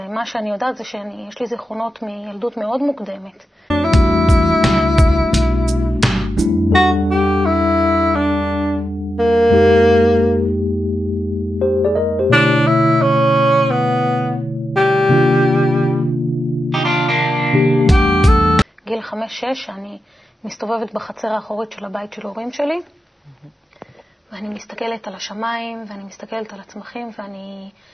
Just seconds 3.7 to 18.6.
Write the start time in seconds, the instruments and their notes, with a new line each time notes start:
Already playing: upright bass F2, tine electric piano A3 D4 F#4 C#5, tenor saxophone D4
3.84 tenor saxophone E4
3.92 upright bass E2, tine electric piano G3 A3 D4 F#4, kick, closed hi-hat
4.29 kick, shaker
4.52 muted upright bass stroke
4.63 upright bass C#2, snare, closed hi-hat
4.98 kick, shaker
5.22 muted upright bass stroke
5.33 upright bass B1, closed hi-hat
5.68 shaker
6.02 upright bass G1, snare, closed hi-hat
6.37 upright bass F2, tine electric piano G3 A3 D4 E4, shaker
6.71 tine electric piano E2 G3 D4 A4 F#5
6.75 tenor saxophone F#4
7.11 tenor saxophone G4
7.46 tenor saxophone E4
8.15 tenor saxophone D4
9.19 tenor saxophone A#3
9.50 tine electric piano F2 G#3 A#3 D#4 G4
11.61 tine electric piano G4 C5
11.85 tine electric piano G#4 D5
11.96 tine electric piano A#4 D#5
12.19 tine electric piano G4 C5
12.29 tine electric piano B2 D3 A3 E4 C#5, tenor saxophone D4
12.67 tenor saxophone E4
13.01 tenor saxophone C#4
13.71 tenor saxophone B3
14.76 tenor saxophone G3
15.09 tine electric piano C3 D#3 A#3 D4
15.13 tine electric piano F4
16.74 clean electric guitar D#4 G4
16.85 clean electric guitar D4 F4
17.09 clean electric guitar A#3 D4
17.53 tine electric piano C3 D#3 A#3 D4 G4
17.86 upright bass E2, tine electric piano G3 A3 D4, kick, closed hi-hat
17.91 tenor saxophone G4, tine electric piano F#5
18.24 tenor saxophone A4, kick, closed hi-hat, shaker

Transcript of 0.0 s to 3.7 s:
מה שאני יודעת זה שיש לי זיכרונות מילדות מאוד מוקדמת,